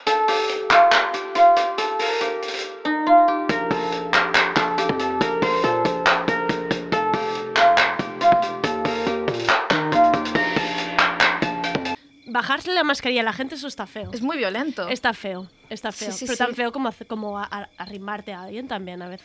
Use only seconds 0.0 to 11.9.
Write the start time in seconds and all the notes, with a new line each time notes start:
0.07 A4, closed hi-hat
0.28 G4, open hi-hat
0.49 closed hi-hat
0.71 F4, clap, closed hi-hat
0.92 clap, closed hi-hat
1.14 G4, closed hi-hat
1.35 F4, closed hi-hat
1.56 G4, closed hi-hat
1.78 A4, closed hi-hat
1.99 A#4, open hi-hat
2.21 G4, closed hi-hat
2.42 closed hi-hat
2.48 closed hi-hat
2.54 closed hi-hat
2.59 closed hi-hat
2.85 D#4
3.07 F4
3.28 G4
3.49 A#1 A#4, kick, closed hi-hat
3.71 A#1 A4, kick, open hi-hat
3.92 closed hi-hat
4.14 G4, clap, closed hi-hat
4.35 clap, closed hi-hat
4.57 A#1 A4, kick, clap, closed hi-hat
4.78 G4, closed hi-hat
4.89 F2, kick
4.99 A4, closed hi-hat
5.21 A#1 A#4, kick, closed hi-hat
5.42 A#1 C5, kick, open hi-hat
5.64 A#2 A4, closed hi-hat
5.85 A#1, kick, closed hi-hat
6.07 clap, closed hi-hat
6.28 A#1 A#4, kick, closed hi-hat
6.49 A#1, kick, closed hi-hat
6.71 A#1, kick, closed hi-hat
6.92 F1 A4, kick, closed hi-hat
7.14 F1 G4, kick, open hi-hat
7.35 closed hi-hat
7.56 F4, clap, closed hi-hat
7.78 clap, closed hi-hat
7.99 F1 G4, kick, closed hi-hat
8.21 F4, closed hi-hat
8.32 F1, kick
8.42 G4, closed hi-hat
8.64 D#2 A4, kick, closed hi-hat
8.85 D#2 A#4, kick, open hi-hat
9.06 D#2 G4, closed hi-hat
9.28 A#2, kick, closed hi-hat
9.34 closed hi-hat
9.39 closed hi-hat
9.44 closed hi-hat
9.49 clap, closed hi-hat
9.71 D#3 D#4, kick, clap, closed hi-hat
9.92 D#2 F4, kick, closed hi-hat
10.04 closed hi-hat
10.14 D#2 G4, kick, closed hi-hat
10.25 closed hi-hat
10.35 A#1 A#5, kick, crash
10.56 A#1 A5, kick, open hi-hat
10.78 closed hi-hat
10.99 G5, clap, closed hi-hat
11.21 clap, closed hi-hat
11.42 A#1 A5, kick, closed hi-hat
11.63 G5, closed hi-hat
11.75 F2, kick
11.85 A5, closed hi-hat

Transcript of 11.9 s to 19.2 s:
bajarse la mascarilla a la gente, eso está feo. Es muy violento. Está feo, está feo. Sí, sí, pero tan feo como, como a- a- arrimarte a alguien también a veces.